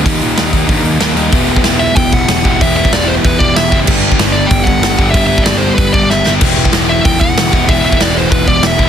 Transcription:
<<
  \new Staff \with { instrumentName = "Lead electric guitar" } { \time 4/4 \key e \minor \tempo 4 = 189 r1 | r4. e''8 g''8 fis''4. | e''8 e''8 d''8 c''8 b'8 d''8 e''8. r16 | r4. d''8 g''8 fis''4. |
e''8 e''8 d''8 c''8 b'8 d''8 e''8. r16 | r4. e''8 g''8 fis''4. | e''8 e''8 d''8 c''8 b'8 d''8 e''8. r16 | }
  \new Staff \with { instrumentName = "Overdriven electric guitar" } { \time 4/4 \key e \minor <ees g bes ees'>4 <ees g bes ees'>8 <ees g bes ees'>8 <ees g bes ees'>4 <ees g bes ees'>8 <ees g bes ees'>8 | <e b e' g'>2.~ <e b e' g'>8 <e b e' g'>8 | <e b e' g'>2.~ <e b e' g'>8 <e b e' g'>8 | <g b d' g'>2.~ <g b d' g'>8 <g b d' g'>8 |
<g b d' g'>2.~ <g b d' g'>8 <g b d' g'>8 | <e b e' g'>2.~ <e b e' g'>8 <e b e' g'>8 | <e b e' g'>2.~ <e b e' g'>8 <e b e' g'>8 | }
  \new Staff \with { instrumentName = "Picked electric bass" } { \clef bass \time 4/4 \key e \minor ees,8 bes,8 ees,8 ees,8 g,8 ees,8 ees,8 ees,8 | e,,4 e,,4 e,,8 e,,8 e,,8 e,,8 | e,,4 e,,4 e,,8 e,,8 e,,8 fis,,8 | g,,4 g,,4 g,,8 g,,8 g,,8 g,,8 |
g,,4 g,,4 g,,8 g,,8 g,,8 g,,8 | e,,4 e,,4 e,,8 e,,8 e,,8 e,,8 | e,,4 e,,4 e,,8 e,,8 e,,8 e,,8 | }
  \new DrumStaff \with { instrumentName = "Drums" } \drummode { \time 4/4 <hho bd>8 hho8 <hho sn>8 <hho bd>8 <hho bd>8 hho8 <hho sn>8 hho8 | <hho bd>8. bd16 <hho sn>4 <hho bd>8 bd8 <hho sn>8 bd8 | <hho bd>8. bd16 <hho sn>4 <hho bd>8 bd8 <hho sn>8 bd8 | <cymc bd>8. bd16 <hho sn>4 <hho bd>8 bd8 <hho sn>8 bd8 |
<hho bd>8. bd16 <hho sn>4 <hho bd>8 bd8 sn8 sn8 | <cymc hho bd>8. bd16 <hho sn>4 <hho bd>8 bd8 <hho sn>8 bd8 | <hho bd>8. bd16 <hho sn>4 <hho bd>8 bd8 <hho sn>8 bd8 | }
>>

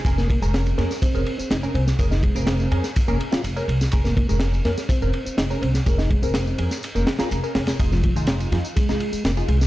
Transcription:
<<
  \new Staff \with { instrumentName = "Synth stab" } { \time 4/4 \key bes \dorian \tempo 4 = 124 <des' aes' bes'>16 r8 <des' aes' bes'>8. <des' aes' bes'>16 r8 <des' aes' bes'>16 r8. <des' aes' bes'>16 r8 | <des' aes' bes'>16 r8 <des aes' bes'>8. <des' aes' bes'>16 r8 <des' aes' bes'>16 r8. <des' aes' bes'>16 r8 | <des' aes' bes'>16 r8 <des' aes' bes'>8. <des' aes' bes'>16 r8 <des' aes' bes'>16 r8. <des' aes' bes'>16 r8 | <des' aes' bes'>16 r8 <des aes' bes'>8. <des' aes' bes'>16 r8 <des' aes' bes'>16 r16 <des' aes' bes'>8 <des' aes' bes'>16 <des' aes' bes'>8 |
<ees' f' aes'>16 r8 <ees' f' aes'>8. <ees' f' aes'>16 r8 <ees' f' aes'>16 r8. <ees' f' aes'>16 r8 | }
  \new Staff \with { instrumentName = "Tonewheel organ" } { \time 4/4 \key bes \dorian r16 bes16 bes16 aes16 r8 bes16 r16 c'8. c'16 ees'16 r16 c'16 r16 | r16 ees'16 aes16 c'4 r8 bes16 r16 f'16 r4 | r16 bes16 bes16 aes16 r8 bes16 r16 c'8. c'16 ees'16 r16 c'16 r16 | r16 ees'16 aes16 c'4 r8 bes16 r16 f'16 r4 |
r16 f16 f16 ees16 r8 f16 r16 aes8. aes16 bes16 r16 aes16 r16 | }
  \new Staff \with { instrumentName = "Upright bass" } { \clef bass \time 4/4 \key bes \dorian f,,8 r16 f,,8 r16 f,16 r8 f,,16 r8 f,,16 r16 c,16 r16 | f,,8 r16 f,,8 r16 f,16 r8 f,,16 r8 f,,16 r16 c,16 r16 | f,,8 r16 f,,8 r16 f,16 r8 f,,16 r8 f,,16 r16 c,16 r16 | f,,8 r16 f,,8 r16 f,16 r8 f,,16 r8 f,,16 r16 f,,16 r16 |
f,,8 r16 f,,8 r16 f,16 r8 f,,16 r8 f,,16 r16 c,16 r16 | }
  \new DrumStaff \with { instrumentName = "Drums" } \drummode { \time 4/4 <bd cymr tamb>16 <sn tamb>16 <bd cymr>16 tamb16 <cymr sn tamb>16 <cymr tamb>16 <cymr sn>16 <sn tamb>16 <bd cymr tamb>16 tamb16 cymr16 tamb16 <cymr sn tamb>16 tamb16 cymr16 <sn tamb>16 | <bd cymr tamb>16 <sn tamb>16 <bd cymr>16 tamb16 <cymr sn tamb>16 tamb16 cymr16 <sn tamb>16 <bd cymr tamb>16 tamb16 cymr16 <sn tamb>16 <cymr tamb>16 tamb16 cymr16 <sn tamb>16 | <bd cymr tamb>16 <sn tamb>16 <bd cymr>16 tamb16 <cymr sn tamb>16 <cymr tamb>16 <cymr sn>16 <sn tamb>16 <bd cymr tamb>16 tamb16 cymr16 tamb16 <cymr sn tamb>16 tamb16 cymr16 <sn tamb>16 | <bd cymr tamb>16 <sn tamb>16 <bd cymr>16 tamb16 <cymr sn tamb>16 tamb16 cymr16 <sn tamb>16 <cymr tamb>16 tamb16 <cymr sn>16 <sn tamb>16 <cymr tamb>16 tamb16 <cymr sn>16 <cymr sn tamb>16 |
<bd cymr tamb>16 <sn tamb>16 <bd cymr>16 tamb16 <cymr sn tamb>16 <cymr tamb>16 <cymr sn>16 tamb16 <bd cymr tamb>16 <sn tamb>16 cymr16 tamb16 <cymr sn tamb>16 tamb16 cymr16 <sn tamb>16 | }
>>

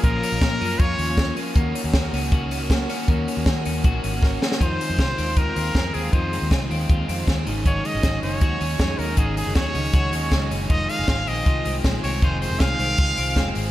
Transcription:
<<
  \new Staff \with { instrumentName = "Trumpet" } { \time 4/4 \key f \phrygian \tempo 4 = 158 bes'2 des''4. r8 | r1 | r1 | c''2 bes'4. aes'8 |
c''4 r2. | des''8 ees''4 des''2 bes'8 | aes'8 aes'8 des''2~ des''8 r8 | ees''8 f''4 ees''4. r8 des''8 |
c''8 c''8 f''2~ f''8 r8 | }
  \new Staff \with { instrumentName = "Clean electric guitar" } { \time 4/4 \key f \phrygian <f bes des' f'>8 des'8 bes8 des'8 f'8 des'8 bes8 des'8 | bes8 des'8 bes8 des'8 ges'8 des'8 bes8 des'8 | bes8 des'8 bes8 des'8 ges'8 des'8 bes8 des'8 | <ees f'>8 aes8 f'8 c'8 f'8 c'8 aes8 c'8 |
<ees f'>8 aes8 f'8 c'8 f'8 c'8 aes8 ees8 | <ees ges'>8 aes8 ges'8 des'8 ges'8 des'8 aes8 des'8 | <ees ges'>8 aes8 ges'8 des'8 ges'8 des'8 aes8 des'8 | <ees f'>8 aes8 f'8 c'8 f'8 c'8 aes8 c'8 |
<ees f'>8 aes8 f'8 c'8 f'8 c'8 aes8 c'8 | }
  \new Staff \with { instrumentName = "Overdriven electric guitar" } { \time 4/4 \key f \phrygian <bes, f bes des' f'>8. <bes des' f'>8. <f bes des' f'>8 <bes, f bes des' f'>8. <bes des' f'>8. <f bes des' f'>8 | <ees bes des' ges'>8. <bes des' ges'>8. <ees bes des' ges'>8 <ees bes des' ges'>8. <bes des' ges'>8. <ees bes des' ges'>8 | <ees bes des' ges'>8. <bes des' ges'>8. <ees bes des' ges'>8 <ees bes des' ges'>8. <bes des' ges'>8. <ees bes des' ges'>8 | <f, c ees aes c' f'>8. <ees aes c' f'>8. <ees aes c' f'>4 <ees aes c' f'>8 <ees aes c' f'>8. <ees aes c' f'>16 |
<f, c ees aes c' f'>8. <ees aes c' f'>8. <ees aes c' f'>4 <ees aes c' f'>8 <ees aes c' f'>8 <aes, des ges des' ees' aes'>8~ | <aes, des ges des' ees' aes'>8. <ges des' ees' aes'>8. <ges des' ees' aes'>4 <ges des' ees' aes'>8 <ges des' ees' aes'>8. <ges des' ees' aes'>16 | <aes, des ges des' ees' aes'>8. <ges des' ees' aes'>8. <ges des' ees' aes'>4 <ges des' ees' aes'>8 <ges des' ees' aes'>8. <ges des' ees' aes'>16 | <f, c ees aes c' aes'>8. <ees aes c' aes'>8. <ees aes c' aes'>4 <ees aes c' aes'>8 <ees aes c' aes'>8. <ees aes c' aes'>16 |
<f, c ees aes c' aes'>8. <ees aes c' aes'>8. <ees aes c' aes'>4 <ees aes c' aes'>8 <ees aes c' aes'>8. <ees aes c' aes'>16 | }
  \new Staff \with { instrumentName = "Fingered electric bass" } { \clef bass \time 4/4 \key f \phrygian bes,,8 r16 bes,,16 bes,8 ges,8 f,8 ees,4 r8 | ees,8 r16 ees,8. des,2 r8 | ees,8 r16 ees,16 ees8 ees,8 bes,,8 aes,,4 r8 | f,8 r16 f,16 c,8 ees,4 ees,8 f,8 ees,8 |
f,8. ees,16 r8 ees,8 ees,8 f,8 ees,8 aes,,8~ | aes,,8 r16 aes,,16 aes,,8 ges,,8 ees,8 ees,8 f,8 ees,8 | aes,,8. ges,,16 ees,8 des,8 des,8 ees,8 des,8 ges,,8 | f,,8 r16 f,,16 aes,,8 bes,,8 c,8 c,8 bes,,8 c,8 |
f,,8. f,,16 c,8 c,8 des,8 c,8 f,,8 aes,,8 | }
  \new DrumStaff \with { instrumentName = "Drums" } \drummode { \time 4/4 <hh bd>8 hho8 <hh bd sn>8 hho8 <hh bd>8 hho8 <hh bd sn>8 hho8 | <hh bd>8 hho8 <hh bd sn>8 hho8 <hh bd>8 hho8 <hh bd sn>8 hho8 | <hh bd>8 hho8 <hh bd sn>8 hho8 <hh bd>8 hho8 <bd sn>8 sn16 sn16 | <hh bd>8 hho8 <hh bd sn>8 hho8 <hh bd>8 hho8 <hh bd sn>8 hho8 |
<hh bd>8 hho8 <hh bd sn>8 hho8 <hh bd>8 hho8 <hh bd sn>8 hho8 | <hh bd>8 hho8 <hh bd sn>8 hho8 <hh bd>8 hho8 <hh bd sn>8 hho8 | <hh bd>8 hho8 <hh bd sn>8 hho8 <hh bd>8 hho8 <hh bd sn>8 hho8 | <hh bd>8 hho8 <hh bd sn>8 hho8 <hh bd>8 hho8 <hh bd sn>8 hho8 |
<hh bd>8 hho8 <hh bd sn>8 hho8 <hh bd>8 hho8 <hh bd sn>8 hho8 | }
>>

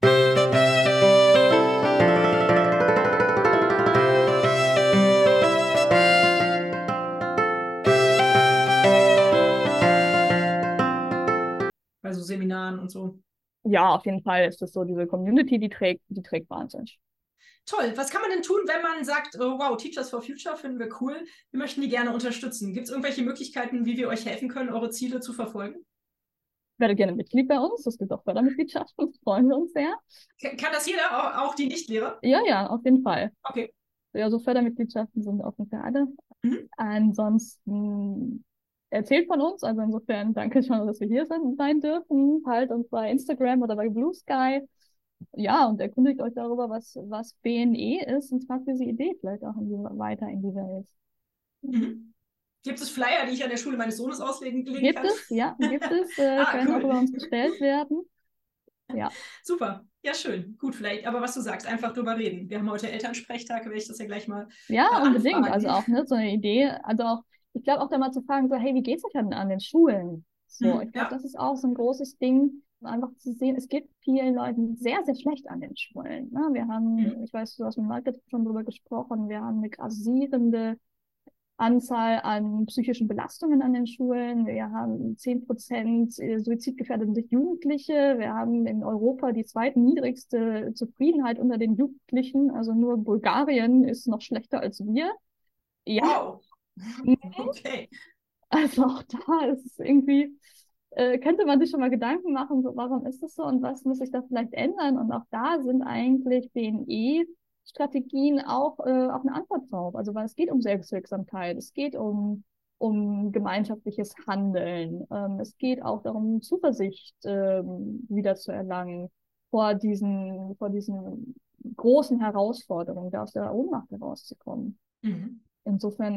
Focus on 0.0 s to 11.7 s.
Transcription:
<<
  \new Staff \with { instrumentName = "Violin" } { \time 12/8 \key c \major \tempo 4. = 123 c''4 d''8 e''4 d''4. c''8 a'4 g'8 | a'2 r1 | c''4 d''8 e''4 d''4. c''8 e''4 e''8 | f''2 r1 |
e''4 g''4. g''8 e''4 d''8 c''4 e''8 | f''2 r1 | }
  \new Staff \with { instrumentName = "Kora" } { \time 12/8 \key c \major << { r1. | f''16 e''16 d''16 e''16 f''16 e''16 d''16 e''16 d''16 c''16 b'16 a'16 c''16 b'16 a'16 b'16 a'16 g'16 f'16 e'16 f'16 g'16 f'16 e'16~ | e'16 r1 r4. r16 | r1. |
r1. | r1. | } \\ { g'4 c'4. g'4. c'4. d'8~ | d'8 r1 r4. | g'4 c'4. g'4. c'4. d'8 | c''4 f'4. c''4. f'4. r8 |
g'4 c'4. g'4. c'4. d'8 | c''4 f'4. c''4. f'4. g'8 | } >> }
  \new Staff \with { instrumentName = "Kora" } { \clef bass \time 12/8 \key c \major c4 r8 c4 r8 g4 r8 e'4 r8 | f4 r8 f4 r8 c'4 r8 a'4 r8 | c4 r8 c4 r8 g4 r8 e'4 r8 | f4 r8 f4 r8 c'4 r8 a'4 r8 |
c4 r8 c4 r8 g4 r8 e'4 r8 | f4 r8 f4 r8 c'4 r8 a'4 r8 | }
>>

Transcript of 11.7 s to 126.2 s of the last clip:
bei so Seminaren und so. Ja, auf jeden Fall ist das so, diese Community, die trägt, die trägt wahnsinnig. Toll. Was kann man denn tun, wenn man sagt, oh, wow, Teachers for Future finden wir cool, wir möchten die gerne unterstützen? Gibt es irgendwelche Möglichkeiten, wie wir euch helfen können, eure Ziele zu verfolgen? Werde gerne Mitglied bei uns. Es gibt auch Fördermitgliedschaften, das freuen wir uns sehr. Kann das jeder, auch die Nichtlehrer? Ja, ja, auf jeden Fall. Okay. Ja, so Fördermitgliedschaften sind offen für alle. Mhm. Ansonsten erzählt von uns, also insofern danke schon, dass wir hier sein dürfen. Halt uns bei Instagram oder bei Blue Sky ja, und erkundigt euch darüber, was, was BNE ist und tragt diese Idee vielleicht auch in die, weiter in die Welt. Mhm. Gibt es Flyer, die ich an der Schule meines Sohnes auslegen kann? Gibt es, ja, gibt es. Äh, ah, können cool. auch über uns gestellt werden. Ja. Super. Ja, schön. Gut, vielleicht. Aber was du sagst, einfach drüber reden. Wir haben heute Elternsprechtag, werde ich das ja gleich mal. Ja, äh, unbedingt. Also auch ne, so eine Idee. Also auch, ich glaube auch da mal zu fragen, so, hey, wie geht's euch denn an den Schulen? So, hm, ich glaube, ja. das ist auch so ein großes Ding, einfach zu sehen, es gibt vielen Leuten sehr, sehr schlecht an den Schulen. Ne? Wir haben, hm. ich weiß, du hast mit Market schon drüber gesprochen, wir haben eine grassierende Anzahl an psychischen Belastungen an den Schulen. Wir haben zehn Prozent äh, suizidgefährdete Jugendliche. Wir haben in Europa die zweitniedrigste Zufriedenheit unter den Jugendlichen. Also nur Bulgarien ist noch schlechter als wir. Ja. Wow. Mhm. Okay. Also auch da ist es irgendwie, äh, könnte man sich schon mal Gedanken machen, so, warum ist das so und was muss sich da vielleicht ändern? Und auch da sind eigentlich BNE Strategien auch, äh, auch eine Antwort drauf. Also weil es geht um Selbstwirksamkeit, es geht um, um gemeinschaftliches Handeln, ähm, es geht auch darum, Zuversicht ähm, wieder zu erlangen vor diesen, vor diesen großen Herausforderungen, da aus der Ohnmacht herauszukommen. Mhm. Insofern